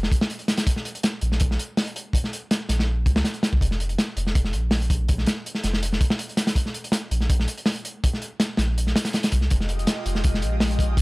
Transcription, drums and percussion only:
0.03 snare medium
0.12 kick loud
0.12 closed hi-hat medium
0.21 snare loud
0.30 closed hi-hat medium
0.39 closed hi-hat soft
0.48 snare loud
0.48 closed hi-hat medium
0.57 snare loud
0.57 closed hi-hat medium
0.67 kick loud
0.67 closed hi-hat medium
0.76 snare soft
0.85 closed hi-hat medium
0.95 closed hi-hat soft
1.03 snare loud
1.03 closed hi-hat loud
1.21 closed hi-hat medium
1.32 snare soft
1.40 kick loud
1.40 closed hi-hat medium
1.51 snare medium
1.59 closed hi-hat medium
1.77 snare loud
1.77 open hi-hat medium
1.87 closed hi-hat soft
1.96 closed hi-hat medium
2.13 kick loud
2.13 closed hi-hat medium
2.24 snare soft
2.33 closed hi-hat medium
2.51 snare loud
2.51 closed hi-hat medium
2.69 snare soft
2.69 closed hi-hat medium
2.79 snare medium
3.06 kick loud
3.06 closed hi-hat medium
3.16 snare loud
3.24 snare loud
3.24 closed hi-hat medium
3.34 closed hi-hat soft
3.43 snare loud
3.43 closed hi-hat medium
3.53 kick loud
3.61 kick loud
3.61 closed hi-hat medium
3.71 snare soft
3.80 closed hi-hat medium
3.89 closed hi-hat soft
3.98 snare loud
3.98 closed hi-hat medium
4.17 closed hi-hat medium
4.27 snare soft
4.35 kick loud
4.35 closed hi-hat medium
4.45 snare medium
4.53 closed hi-hat medium
4.71 snare loud
4.71 open hi-hat medium
4.82 closed hi-hat soft
4.90 kick loud
4.90 closed hi-hat medium
5.08 kick loud
5.08 closed hi-hat medium
5.18 snare soft
5.26 snare loud
5.26 closed hi-hat medium
5.46 closed hi-hat medium
5.55 snare soft
5.63 snare soft
5.63 closed hi-hat medium
5.73 snare medium
5.83 closed hi-hat medium
5.93 snare medium
6.01 kick loud
6.01 closed hi-hat medium
6.10 snare loud
6.19 closed hi-hat loud
6.29 closed hi-hat soft
6.37 snare loud
6.37 closed hi-hat medium
6.47 snare loud
6.47 closed hi-hat medium
6.55 kick loud
6.55 closed hi-hat medium
6.66 snare soft
6.74 closed hi-hat medium
6.84 closed hi-hat soft
6.92 snare loud
6.92 closed hi-hat loud
7.11 closed hi-hat medium
7.21 snare soft
7.30 kick loud
7.30 closed hi-hat medium
7.40 snare medium
7.48 closed hi-hat medium
7.58 closed hi-hat soft
7.66 snare loud
7.66 open hi-hat medium
7.76 closed hi-hat soft
7.85 closed hi-hat medium
8.04 kick loud
8.04 closed hi-hat medium
8.14 snare soft
8.22 closed hi-hat medium
8.40 snare loud
8.40 closed hi-hat medium
8.57 snare loud
8.57 closed hi-hat medium
8.78 closed hi-hat medium
8.87 snare soft
8.96 snare loud
8.96 closed hi-hat medium
9.05 snare loud
9.05 closed hi-hat medium
9.13 snare loud
9.13 closed hi-hat medium
9.23 snare loud
9.23 closed hi-hat medium
9.32 kick loud
9.32 closed hi-hat medium
9.41 snare soft
9.50 kick loud
9.50 closed hi-hat medium
9.60 snare soft
9.69 closed hi-hat medium
9.79 closed hi-hat soft
9.87 snare loud
9.87 closed hi-hat medium
10.06 closed hi-hat medium
10.15 snare soft
10.24 kick loud
10.24 closed hi-hat medium
10.34 snare medium
10.42 closed hi-hat medium
10.60 snare loud
10.60 open hi-hat medium
10.71 closed hi-hat soft
10.79 kick loud
10.79 closed hi-hat medium
10.97 kick loud
10.97 closed hi-hat loud

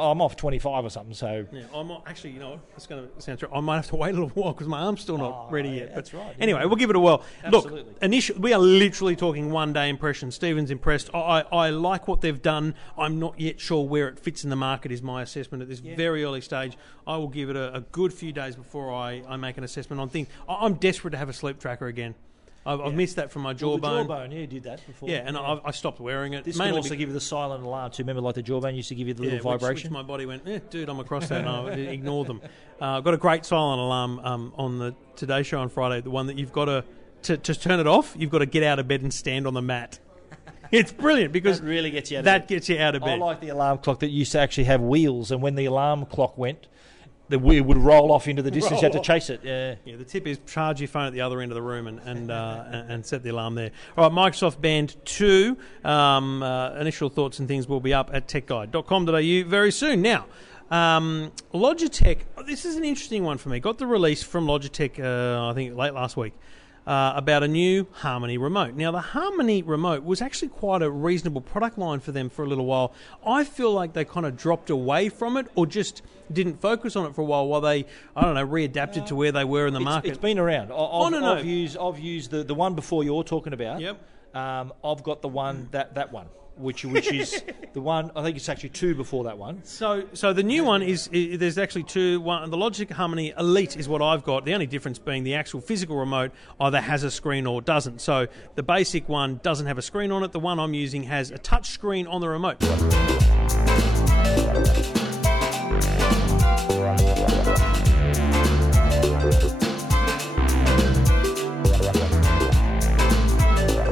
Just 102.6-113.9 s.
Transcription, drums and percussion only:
102.62 snare loud
102.62 closed hi-hat medium
102.62 shaker medium
102.64 closed hi-hat soft
102.78 shaker soft
102.91 kick medium
102.91 snare soft
102.91 closed hi-hat medium
102.91 shaker loud
103.08 closed hi-hat medium
103.08 shaker soft
103.20 kick loud
103.20 closed hi-hat medium
103.20 shaker medium
103.49 shaker loud
103.66 snare medium
103.66 closed hi-hat medium
103.66 shaker soft
103.75 snare loud
103.75 closed hi-hat medium
103.75 shaker medium
103.79 closed hi-hat medium
103.85 closed hi-hat soft
103.95 shaker soft
104.07 kick loud
104.07 shaker loud
104.24 closed hi-hat medium
104.24 shaker soft
104.26 closed hi-hat medium
104.30 closed hi-hat soft
104.32 closed hi-hat soft
104.34 closed hi-hat soft
104.37 closed hi-hat medium
104.37 shaker medium
104.65 kick loud
104.65 closed hi-hat medium
104.65 shaker loud
104.74 closed hi-hat medium
104.83 closed hi-hat medium
104.83 shaker soft
104.95 snare loud
104.95 closed hi-hat medium
104.95 shaker medium
105.12 shaker soft
105.23 kick medium
105.23 closed hi-hat medium
105.23 shaker loud
105.41 snare medium
105.41 closed hi-hat medium
105.41 shaker soft
105.52 closed hi-hat medium
105.52 shaker medium
105.81 closed hi-hat soft
105.81 shaker medium
105.87 closed hi-hat soft
105.91 closed hi-hat soft
105.96 snare medium
105.96 closed hi-hat soft
105.99 closed hi-hat medium
105.99 closed hi-hat soft
105.99 shaker soft
106.03 closed hi-hat soft
106.06 closed hi-hat soft
106.09 snare loud
106.09 closed hi-hat soft
106.09 closed hi-hat medium
106.09 shaker medium
106.28 shaker soft
106.39 kick loud
106.39 shaker medium
106.57 closed hi-hat medium
106.57 shaker soft
106.69 closed hi-hat medium
106.69 shaker soft
106.98 kick loud
106.98 closed hi-hat medium
106.98 shaker loud
107.06 closed hi-hat medium
107.16 closed hi-hat medium
107.16 shaker soft
107.28 snare loud
107.28 closed hi-hat medium
107.28 shaker medium
107.44 shaker soft
107.56 kick medium
107.56 snare soft
107.56 shaker loud
107.74 closed hi-hat medium
107.74 shaker soft
107.85 kick loud
107.85 closed hi-hat medium
107.85 shaker medium
108.14 shaker medium
108.32 snare soft
108.32 closed hi-hat medium
108.32 shaker soft
108.44 snare loud
108.44 closed hi-hat medium
108.44 shaker medium
108.62 shaker soft
108.73 kick loud
108.73 shaker loud
108.90 closed hi-hat medium
108.90 shaker soft
109.02 closed hi-hat medium
109.02 shaker medium
109.32 kick loud
109.32 closed hi-hat medium
109.32 shaker medium
109.40 closed hi-hat medium
109.48 shaker soft
109.60 snare loud
109.60 closed hi-hat medium
109.60 shaker medium
109.79 shaker soft
109.90 kick medium
109.90 closed hi-hat soft
109.90 shaker medium
110.07 snare medium
110.07 closed hi-hat medium
110.07 shaker soft
110.19 closed hi-hat medium
110.19 shaker soft
110.49 shaker loud
110.65 snare medium
110.65 closed hi-hat medium
110.65 shaker soft
110.78 snare loud
110.78 closed hi-hat medium
110.78 shaker medium
110.94 shaker soft
111.06 kick loud
111.06 shaker medium
111.24 closed hi-hat medium
111.24 shaker soft
111.36 closed hi-hat medium
111.36 shaker medium
111.65 kick loud
111.65 closed hi-hat medium
111.65 shaker loud
111.73 closed hi-hat medium
111.82 closed hi-hat medium
111.82 shaker soft
111.94 snare loud
111.94 closed hi-hat medium
111.94 shaker medium
112.12 shaker soft
112.23 kick medium
112.23 snare soft
112.23 closed hi-hat soft
112.23 shaker medium
112.40 closed hi-hat medium
112.40 shaker soft
112.52 kick loud
112.52 closed hi-hat medium
112.52 shaker medium
112.81 shaker medium
112.98 snare medium
112.98 closed hi-hat medium
112.98 shaker soft
113.10 snare loud
113.10 closed hi-hat medium
113.10 shaker medium
113.28 shaker soft
113.39 kick loud
113.39 shaker medium
113.56 closed hi-hat medium
113.56 shaker soft
113.68 closed hi-hat medium
113.68 shaker medium

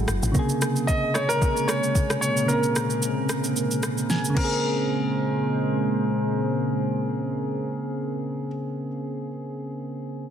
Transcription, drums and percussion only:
0.08 cross-stick loud
0.08 shaker loud
0.23 shaker medium
0.35 kick loud
0.35 shaker medium
0.49 shaker soft
0.62 cross-stick medium
0.62 shaker medium
0.76 shaker soft
0.88 kick medium
0.88 shaker medium
1.15 cross-stick loud
1.15 shaker loud
1.30 shaker medium
1.42 kick loud
1.42 shaker medium
1.57 shaker soft
1.69 cross-stick loud
1.69 shaker medium
1.83 shaker soft
1.95 kick medium
1.95 shaker medium
2.10 cross-stick medium
2.10 shaker medium
2.23 shaker loud
2.37 shaker medium
2.49 shaker medium
2.63 shaker soft
2.76 cross-stick medium
2.76 shaker medium
2.90 shaker soft
3.03 shaker medium
3.29 cross-stick loud
3.29 shaker loud
3.44 shaker medium
3.56 shaker medium
3.71 shaker medium
3.83 cross-stick loud
3.83 shaker medium
3.98 shaker soft
4.10 snare medium
4.10 shaker medium
4.25 shaker medium
4.37 kick loud
4.37 crash medium

